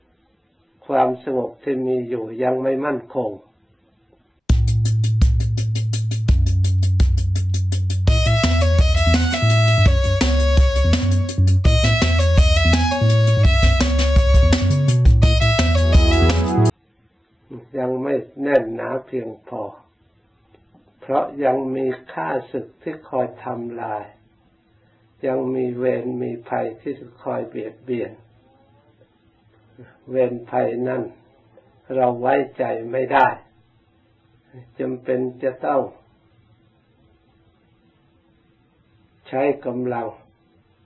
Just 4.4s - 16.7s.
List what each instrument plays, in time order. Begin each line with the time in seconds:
4.49 tine electric piano A2, kick, closed hi-hat
4.67 closed hi-hat
4.85 closed hi-hat
5.04 closed hi-hat
5.22 kick, closed hi-hat
5.40 closed hi-hat
5.57 closed hi-hat
5.75 closed hi-hat
5.93 closed hi-hat
6.11 closed hi-hat
6.28 tine electric piano F#2, kick, closed hi-hat
6.46 closed hi-hat
6.64 closed hi-hat
6.82 closed hi-hat
7.00 kick, closed hi-hat
7.17 closed hi-hat
7.35 closed hi-hat
7.54 closed hi-hat
7.72 closed hi-hat
7.90 closed hi-hat
8.07 tine electric piano A2, violin D#5, kick, closed hi-hat
8.25 tine electric piano A2, violin E5, closed hi-hat
8.43 tine electric piano E2, snare, closed hi-hat
8.61 violin C#5, closed hi-hat
8.78 violin D#5, kick, closed hi-hat
8.96 violin E5, closed hi-hat
9.06 tine electric piano E2
9.14 violin F#5, snare, closed hi-hat
9.32 violin E5, snare, closed hi-hat
9.42 tine electric piano A2
9.50 closed hi-hat
9.68 closed hi-hat
9.78 tine electric piano G2
9.85 tine electric piano F#2, violin C#5, kick, closed hi-hat
10.04 tine electric piano F#2, closed hi-hat
10.21 tine electric piano C#2, violin C#5, snare, closed hi-hat
10.39 closed hi-hat
10.57 kick, closed hi-hat
10.75 closed hi-hat
10.85 tine electric piano E2
10.93 snare, closed hi-hat
11.02 tine electric piano F#2
11.11 closed hi-hat
11.29 closed hi-hat
11.38 tine electric piano F#2
11.47 closed hi-hat
11.65 tine electric piano A2, violin D#5, kick, closed hi-hat
11.83 tine electric piano A2, violin E5, snare, closed hi-hat
12.01 tine electric piano E2, snare, closed hi-hat
12.19 violin C#5, closed hi-hat
12.37 violin D#5, kick, closed hi-hat
12.56 violin E5, closed hi-hat
12.64 tine electric piano E2
12.73 violin G#5, snare, closed hi-hat
12.91 violin C#5, closed hi-hat
13.01 tine electric piano A2
13.09 closed hi-hat
13.27 closed hi-hat
13.37 tine electric piano G#2
13.45 tine electric piano F#2, violin E5, kick, closed hi-hat
13.62 tine electric piano F#2, kick, snare, closed hi-hat
13.80 tine electric piano C#2, violin C#5, snare, closed hi-hat
13.98 snare, closed hi-hat
14.16 kick, closed hi-hat
14.34 kick, closed hi-hat
14.43 tine electric piano E2
14.52 snare, closed hi-hat
14.61 tine electric piano F#2
14.70 tine electric piano C#3, closed hi-hat
14.88 tine electric piano B2, closed hi-hat
15.05 tine electric piano A2, kick, closed hi-hat
15.23 tine electric piano A2, violin D#5, kick, closed hi-hat
15.40 tine electric piano A2, violin E5, closed hi-hat
15.59 tine electric piano E2, snare, closed hi-hat
15.75 analog synth pad F#3 B3 E4 G#4, violin C#5, closed hi-hat
15.92 violin D#5, kick, closed hi-hat
16.11 violin E5, closed hi-hat
16.21 tine electric piano E2
16.30 snare, closed hi-hat
16.47 analog synth pad F#3 B3 E4 G#4, closed hi-hat
16.57 tine electric piano A2
16.65 closed hi-hat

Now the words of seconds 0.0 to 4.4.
ความสงบที่มีอยู่ยังไม่มั่นคง